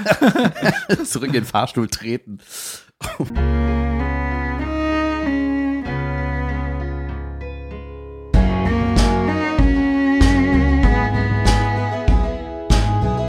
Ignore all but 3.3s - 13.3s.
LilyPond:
<<
  \new Staff \with { instrumentName = "Steel-string acoustic guitar" } { \time 4/4 \key fis \major \tempo 4 = 96 << { <cis' eis' gis'>8 gis'8 cis'8 eis'4 gis'4. | <cis' eis' b'>8 b'8 cis'8 eis'4 b'4. | r1 | r1 | } \\ { cis4 gis4 gis,4 gis4 | cis4 gis4 gis,4 gis4 | r1 | r1 | } >> }
  \new Staff \with { instrumentName = "Cello" } { \time 4/4 \key fis \major ais4 b4 dis'4 cis'4 | b2 r2 | r8 ais4 dis'8 cis'2 | b8 b2 r4. | }
  \new Staff \with { instrumentName = "Twelve-string acoustic guitar" } { \time 4/4 \key fis \major r1 | r1 | <fis, cis fis ais cis' fis'>8 <fis ais cis' fis'>8 <fis, cis fis ais cis' fis'>8 <fis ais cis' fis'>16 <fis ais cis' fis'>16 <fis ais cis' fis'>16 <fis ais cis' fis'>8. <fis, cis fis ais cis' fis'>8 <fis ais cis' fis'>16 <fis ais cis' fis'>16 | <gis b e' gis'>8 <gis b e' gis'>8 <gis b e' gis'>8 <gis b e' gis'>16 <b e' gis'>16 <gis b e' gis'>16 <b e' gis'>8. <gis b e' gis'>8 <gis b e' gis'>16 <b e' gis'>16 | }
  \new Staff \with { instrumentName = "Upright bass" } { \clef bass \time 4/4 \key fis \major cis,1 | cis,1 | fis,2 r4 fis,8 cis,8 | gis,2 r4 gis,8 b,,8 | }
  \new DrumStaff \with { instrumentName = "Drums" } \drummode { \time 4/4 r4 r4 r4 r4 | r4 r4 r4 r4 | <cymc bd tomfh>8 tomfh16 tomfh16 <bd sn>4 <bd tomfh>4 <bd sn>8 tomfh8 | <bd tomfh>8 tomfh16 tomfh16 <bd sn>4 <bd tomfh>4 <bd sn>8 tomfh8 | }
>>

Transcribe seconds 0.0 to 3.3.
zurück in den Fahrstuhl treten.